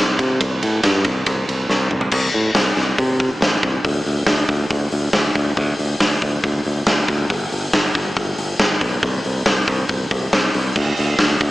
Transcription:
Already playing: C2
0.19 C3, kick, ride
0.41 C2, kick, ride
0.63 A2, ride
0.83 G2, snare, ride
1.04 C2, kick, ride
1.26 C2, kick, ride
1.49 C2, ride
1.70 C2, snare
1.91 C2, mid tom
2.01 floor tom
2.11 C2, kick, crash
2.34 A2
2.55 C2, snare, open hi-hat
2.77 C2
2.98 C3, kick, open hi-hat
3.20 kick
3.41 A1, snare, open hi-hat
3.63 C2, kick
3.85 D2, kick, open hi-hat
4.06 D2, open hi-hat
4.26 D2, snare, open hi-hat
4.48 D2, kick, open hi-hat
4.70 D2, kick, open hi-hat
4.92 D2, open hi-hat
5.13 D2, snare, open hi-hat
5.35 D2, kick, open hi-hat
5.57 D2, kick, open hi-hat
5.79 D2, open hi-hat
6.00 D2, snare, open hi-hat
6.22 D2, kick, open hi-hat
6.44 D2, kick, open hi-hat
6.65 D2, open hi-hat
6.87 D2, snare, open hi-hat
7.08 D2, kick, open hi-hat
7.30 G1, kick, open hi-hat
7.52 G1, open hi-hat
7.73 G1, snare, open hi-hat
7.95 G1, kick, open hi-hat
8.17 G1, kick, open hi-hat
8.38 G1, open hi-hat
8.59 G1, snare, open hi-hat
8.81 B1, kick, open hi-hat
9.03 C2, kick, open hi-hat
9.24 C2, open hi-hat
9.46 C2, snare, open hi-hat
9.68 C2, kick, open hi-hat
9.89 C2, kick, open hi-hat
10.11 C2, kick, open hi-hat
10.33 C2, snare, open hi-hat
10.54 C2, open hi-hat
10.76 D2, kick, crash
10.97 D2, open hi-hat
11.19 D2, snare, open hi-hat
11.40 D2, kick, open hi-hat

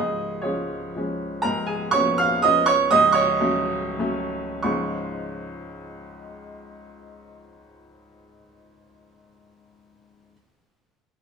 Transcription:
Already playing: C#1 C#2 G#4 D#5
0.42 F3 G#3 C#4 F4 G#4 C#5
0.95 F3 G#3 C#4
1.42 C#1 C#2 A#4 A#5
1.67 G#4 G#5
1.91 F3 B3 C#4 C#5 C#6
2.18 F5 F6
2.42 F3 B3 C#4 D#5 D#6
2.66 C#5 C#6
2.91 C#1 C#2 D#5 D#6
3.12 C#5 C#6
3.40 F#3 A3 C#4
3.99 F#3 A3 C#4
4.63 C#2 G#2 F3 G#3 C#4 F4 C#6

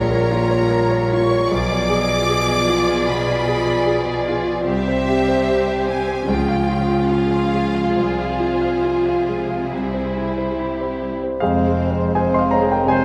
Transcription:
Already playing: A#1 A#2 G3 F4 A#4 C#5 A#5
0.11 A#4
0.31 F4
0.51 C#5
0.71 A#4
0.91 C#5
1.12 F4 C#6
1.31 C#5
1.51 B1 B2 F3 F4 G#4 D5 D6
1.71 D5
1.90 G#4
2.09 D5
2.29 G#4
2.49 D5
2.69 F4
2.88 D5
3.08 B2 B5
3.28 D5
3.48 G#4
3.67 D5
3.86 G#4
4.06 D5
4.28 F4
4.47 D5
4.67 C2 C3 G3 C4 G4 C5 E5
4.88 C5
5.08 G4
5.28 C5
5.49 G4
5.67 C5
5.88 C4 G#5
6.08 C5
6.27 C#2 C#3 F3 F4 G#4 G5
6.49 F5
6.68 F4
6.89 F5
7.07 F4 F5
7.31 F5
7.53 G#3
7.75 F5
7.96 C2 C3 C5
8.19 F5
8.39 F4
8.61 F5
8.84 F4
9.06 F5
9.28 G#3
9.50 F5
9.72 C2 G3 C4 E4
9.94 C5
10.16 E4
10.38 C5
10.58 E4 G4
10.81 C5
11.02 G3
11.23 C5
11.39 F1 F2 G#3 C4 G#4 C5 F5
11.66 G#3
11.91 C5
12.13 G#3 C4 G#4 C5 G#5
12.34 D#5 C6
12.39 F5
12.51 C#5 A#5
12.62 G#4
12.71 A#4 G5
12.85 C3 G#3 C4 C5 G#5
12.89 C5

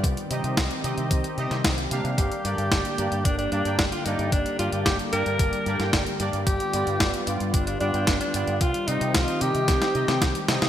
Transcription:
Already playing: G3
0.04 C2 D#3 C4 G4, kick, closed hi-hat
0.17 closed hi-hat
0.30 C3 C4 D#4 G4 D#5, closed hi-hat
0.44 C3, closed hi-hat
0.57 C2, kick, snare, closed hi-hat
0.71 closed hi-hat
0.84 C3 C4 D#4 G4 D#5, closed hi-hat
0.98 C3, closed hi-hat
1.11 C2, kick, closed hi-hat
1.24 closed hi-hat
1.38 C3 C4 D#4 G4 D#5, closed hi-hat
1.51 C3, snare, closed hi-hat
1.64 C2, kick, snare, closed hi-hat
1.78 closed hi-hat
1.91 C3 A#3 D4 G4 F5, closed hi-hat
2.04 C3, closed hi-hat
2.18 G1 D3 G3 A#3 G4, kick, closed hi-hat
2.32 closed hi-hat
2.45 G2 A#3 D4 G4 D5, closed hi-hat
2.58 G2, closed hi-hat
2.72 G1, kick, snare, closed hi-hat
2.85 closed hi-hat
2.98 G2 A#3 D4 G4 D5, closed hi-hat
3.12 G2, closed hi-hat
3.25 G1 D4, kick, closed hi-hat
3.38 D4, closed hi-hat
3.52 G2 A#3 D4 G4 D5, closed hi-hat
3.65 G2 A#3 D4 G4 G5, closed hi-hat
3.78 G1 D4, kick, snare, closed hi-hat
3.92 F4, closed hi-hat
4.05 G2 A#3 D4 D#4 G4 D5, closed hi-hat
4.19 G2, closed hi-hat
4.32 G1 D4, kick, closed hi-hat
4.46 closed hi-hat
4.59 G2 A#3 D4 F4 G4 D5, closed hi-hat
4.72 G2, closed hi-hat
4.86 G1 G4, kick, snare, closed hi-hat
4.99 closed hi-hat
5.12 G2 A#3 D4 G4 A#4 D5, closed hi-hat
5.26 G2, closed hi-hat
5.39 G1, kick, closed hi-hat
5.53 closed hi-hat
5.66 G2 A#3 D4 G4 D5, closed hi-hat
5.80 G2 A#3 D4 G4 G5, snare, closed hi-hat
5.93 G1, kick, snare, closed hi-hat
6.06 closed hi-hat
6.20 G2 A#3 D4 G4 D5, closed hi-hat
6.33 G2, closed hi-hat
6.47 G1 B3 F4 G4, kick, closed hi-hat
6.60 closed hi-hat
6.73 G2 B3 F4 G4 D5, closed hi-hat
6.87 G2, closed hi-hat
7.00 G1, kick, snare, closed hi-hat
7.14 closed hi-hat
7.27 G2 B3 F4 G4 D5, closed hi-hat
7.40 G2, closed hi-hat
7.54 G1 D4, kick, closed hi-hat
7.67 D4, closed hi-hat
7.80 G2 B3 D4 F4 G4 D5, closed hi-hat
7.94 G2 B3 F4 G4 G5, closed hi-hat
8.07 G1, kick, snare, closed hi-hat
8.21 D4, closed hi-hat
8.34 G2 B3 F4 G4 D5, closed hi-hat
8.47 G2, closed hi-hat
8.61 C2 D#3 C4 F4 G4, kick, closed hi-hat
8.74 closed hi-hat
8.88 C3 C4 D#4 G4 D#5, closed hi-hat
9.01 C3, closed hi-hat
9.14 C2 F4, kick, snare, closed hi-hat
9.28 closed hi-hat
9.41 C3 C4 D#4 G4 D#5, closed hi-hat
9.55 C3, closed hi-hat
9.68 C2, kick, snare, closed hi-hat
9.82 snare, closed hi-hat
9.95 C3 C4 D#4 G4 D#5, closed hi-hat
10.08 C3 C4 D#4 G4 G5, snare, closed hi-hat
10.22 C2, kick, snare, closed hi-hat
10.35 closed hi-hat
10.48 C3 C4 D#4 G4 D#5, snare, closed hi-hat
10.62 C3, snare, closed hi-hat

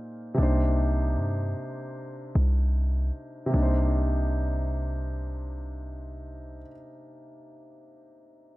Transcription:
Already playing: A#2 A#3 D#4 G#4 C5
0.34 C2 C3 A#3 D4
0.40 D#4 C5
1.17 G2
2.35 C2
3.46 C3
3.50 C2 A#3
3.54 D4
3.59 D#4 C5

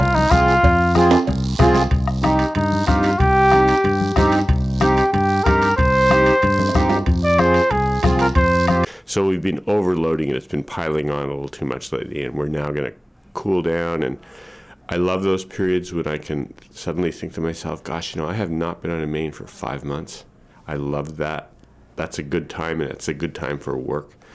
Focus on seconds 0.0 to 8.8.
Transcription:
0.00 C2 F4, cowbell, low conga, long guiro
0.15 D#4, high conga
0.30 C2 C4 F4 G#4, bombo low, bombo rim, cowbell, high conga, short guiro
0.48 short guiro
0.63 F2, bombo low, cowbell, long guiro
0.95 C4 F4 G#4, bombo rim, cowbell, high conga, short guiro
1.11 high timbale, short guiro
1.27 C2, cowbell, low conga, long guiro
1.59 C2 C4 F4 G#4, bombo low, bombo rim, cowbell, high conga, low conga, low timbale, short guiro
1.75 low timbale, short guiro
1.91 C2, bombo low, high timbale, long guiro
2.08 bombo rim
2.22 C4 D#4 G4, bombo rim, high conga, high timbale, short guiro
2.39 high timbale, short guiro
2.55 G2 D#4, low conga, high timbale, long guiro
2.73 high conga
2.86 G2 C4 D#4 F4 G4, bombo low, bombo rim, high conga, high timbale, short guiro
3.03 high timbale, short guiro
3.19 C2 G4, bombo low, low conga, high timbale, long guiro
3.51 C4 D#4 G4, bombo rim, high conga, high timbale, short guiro
3.68 high timbale, short guiro
3.84 G2, low conga, high timbale, long guiro
4.01 high conga
4.16 G2 C4 D#4 G4, bombo low, bombo rim, high conga, low conga, high timbale, low timbale, short guiro
4.32 high timbale, short guiro
4.48 C2, bombo low, high timbale, long guiro
4.80 C4 D#4 G4, bombo rim, high conga, high timbale, short guiro
4.97 high timbale, short guiro
5.13 G2 G4, low conga, high timbale, long guiro
5.44 G2 C4 D#4 G4 A#4, bombo low, bombo rim, high conga, high timbale, short guiro
5.62 high timbale, short guiro
5.77 C2 C5, bombo low, high timbale, long guiro
6.09 C4 D#4 G4, bombo rim, high conga, high timbale, short guiro
6.26 high timbale, short guiro
6.42 G2, low conga, high timbale, long guiro
6.59 high conga, high timbale
6.69 high timbale
6.74 G2 C4 D#4 G4, bombo low, bombo rim, high conga, short guiro
6.79 low timbale
6.89 low timbale, short guiro
7.06 F2, bombo low, high timbale, long guiro
7.24 D5
7.38 C4 F4 G#4 C5, bombo rim, high conga, high timbale, short guiro
7.54 high timbale, short guiro
7.70 C2 G#4, low conga, high timbale, long guiro
8.03 C2 C4 F4 G#4, bombo low, bombo rim, high conga, high timbale, low timbale, short guiro
8.19 A#4, high timbale, short guiro
8.35 F2 C5, bombo low, low conga, high timbale, long guiro
8.67 C4 F4 G4 C5, bombo rim, high conga, high timbale, short guiro

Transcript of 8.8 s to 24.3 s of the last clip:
So we've been overloading it. It's been piling on a little too much lately, and we're now going to cool down. And I love those periods when I can suddenly think to myself, "Gosh, you know, I have not been on a main for five months. I love that. That's a good time, and it's a good time for work."